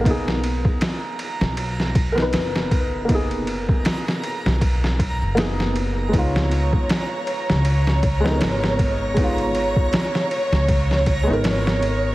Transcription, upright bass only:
X:1
M:4/4
L:1/16
Q:"Swing 16ths" 1/4=79
K:G#dor
V:1 name="Upright bass" clef=bass
B,,,3 z4 B,,,4- B,,, F,,,4- | F,,,4 z3 B,,,4 F,,,4- F,,, | C,,3 z4 C,,4- C,, G,,,4- | G,,,4 z3 C,,4 G,,,4- G,,, |]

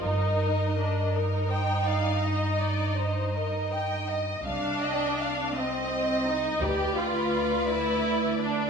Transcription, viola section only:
X:1
M:12/8
L:1/8
Q:3/8=55
K:Eb
V:1 name="Viola section"
E2 D E8 z | D3 C2 E G F2 _F2 D |]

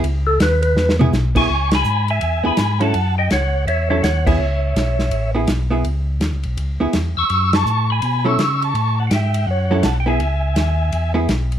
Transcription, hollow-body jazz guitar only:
X:1
M:4/4
L:1/8
Q:"Swing" 1/4=165
K:C#m
V:1 name="Hollow-body jazz guitar"
z4 z [B,EG] z [B,EG] | z4 z [B,EG] z [F,CEA] | z4 z [F,CEA] z [B,EG] | z4 z [B,EG] z [B,EG] |
z4 z [B,EG] z2 | z4 z [F,CEA] z2 | z4 z [F,CEA] z [B,EG] | z4 z [B,EG] z2 |]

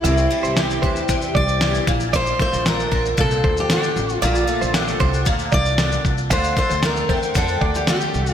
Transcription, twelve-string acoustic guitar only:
X:1
M:4/4
L:1/8
Q:1/4=115
K:Bblyd
V:1 name="Twelve-string acoustic guitar" clef=bass
[C,E,G,D] G, E, D C,2 E, B,, | B,, A, D, D B,,2 D,2 | B,, A, D, D B,,2 D,2 | D, A, A, C D,2 A,2 |]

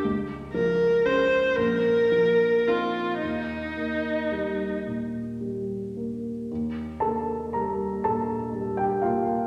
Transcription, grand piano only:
X:1
M:6/8
L:1/16
Q:3/8=38
K:Eblyd
V:1 name="Grand piano"
z12 | z12 | z2 [Aa]2 [Bb]2 [Aa]3 [Gg] [Ff]2 |]
V:2 name="Grand piano" clef=bass
_D,,2 F,2 [_D_A]2 B,,,2 F,2 [CE]2 | E,,2 B,2 G,2 B,,2 G,2 B,2 | E,,2 B,2 G,2 B,,2 G,2 B,2 |]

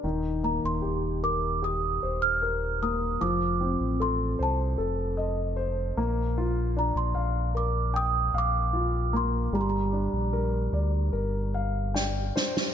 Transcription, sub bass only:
X:1
M:4/4
L:1/16
Q:1/4=76
K:Eb
V:1 name="Sub bass" clef=bass
E,,,3 E,,, E,,,6 E,,,6 | F,,,3 =A,,,3 C,,2 F,,,6 B,,,2- | B,,,3 B,,, B,,,6 B,,,6 | G,,,3 B,,,3 D,,2 G,,,6 z2 |]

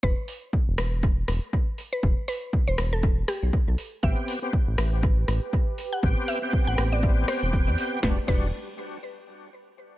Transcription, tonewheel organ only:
X:1
M:4/4
L:1/16
Q:"Swing 16ths" 1/4=120
K:Em
V:1 name="Tonewheel organ"
z16 | z16 | [B,CG]3 [B,CG] z12 | [B,CG]3 [B,CG]12- [B,CG] |
[G,DF] z [G,DF]2 z12 |]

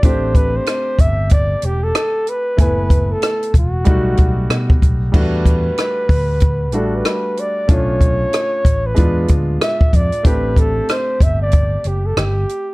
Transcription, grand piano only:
X:1
M:4/4
L:1/8
Q:"Swing 16ths" 1/4=94
K:Amix
V:1 name="Grand piano"
[A,=CDG]8 | [A,B,E^g]4 [=G,A,^DF]4 | [G,A,DF]4- [G,A,DF] [G,A,DF]3 | [A,CD=F]4 [^G,B,DF]4 |
[A,=CDG]8 |]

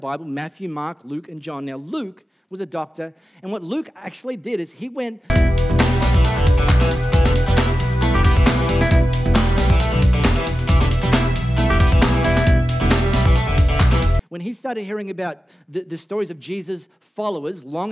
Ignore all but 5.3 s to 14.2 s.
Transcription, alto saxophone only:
X:1
M:4/4
L:1/16
Q:"Swing 16ths" 1/4=135
K:Em
V:1 name="Alto saxophone"
E z12 z3 | z8 z G G z4 E | E z12 z3 | z8 z G G z3 E2- |
E z12 z3 |]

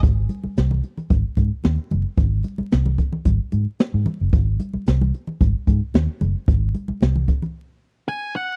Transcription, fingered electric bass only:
X:1
M:4/4
L:1/16
Q:1/4=112
K:Abmix
V:1 name="Fingered electric bass" clef=bass
A,,,2 z2 C,,2 z2 A,,, z A,, z E,, z G,,, z | A,,,2 z2 C,,2 z2 A,,, z A,, z2 A,, z G,,, | A,,,2 z2 C,,2 z2 A,,, z A,, z E,, z G,,, z | A,,,2 z2 C,,2 z8 z2 |]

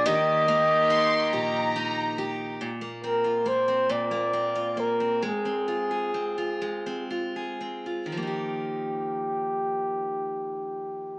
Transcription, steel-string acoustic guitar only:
X:1
M:6/8
L:1/16
Q:3/8=44
K:Eb
V:1 name="Steel-string acoustic guitar"
[E,G]2 B,2 E2 G2 E2 G2 | B,, B, C F B, C B,, B, C F B, C | A, C F A C F A, C F A C F | [E,F,B,EG]12 |]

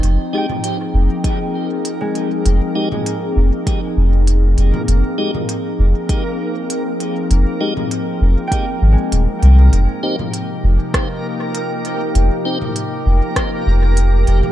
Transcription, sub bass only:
X:1
M:4/4
L:1/8
Q:"Swing 16ths" 1/4=99
K:Fm
V:1 name="Sub bass" clef=bass
F,,, z2 F,,, z4 | F,,, z2 F,,, z F,,,2 F,,, | F,,, z2 F,,, z4 | F,,, z2 F,,, z A,,, E,,, C,, |
F,,, z2 F,,, z4 | F,,, z2 F,,, z F,,,2 F,,, |]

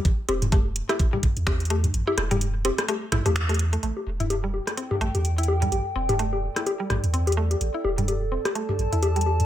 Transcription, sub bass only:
X:1
M:4/4
L:1/16
Q:"Swing 16ths" 1/4=127
K:C
V:1 name="Sub bass" clef=bass
A,,, z E,,,4 z4 A,,, E,,4 z | A,,, z E,,,4 z4 A,,, E,,4 z | A,,, z E,,,4 z4 A,,, E,,4 z | A,,, z E,,,4 z4 A,,, E,,4 z |
A,,, z E,,,4 z4 A,,, E,,4 z |]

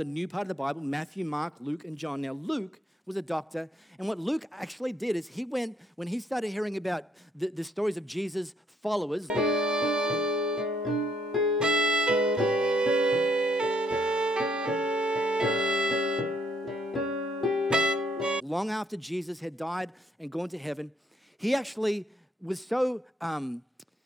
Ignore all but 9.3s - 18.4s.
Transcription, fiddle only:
X:1
M:4/4
L:1/8
Q:"Swing" 1/4=79
K:A
V:1 name="Fiddle"
d3 z3 e B | B3 A A =G A2 | e2 z4 e c |]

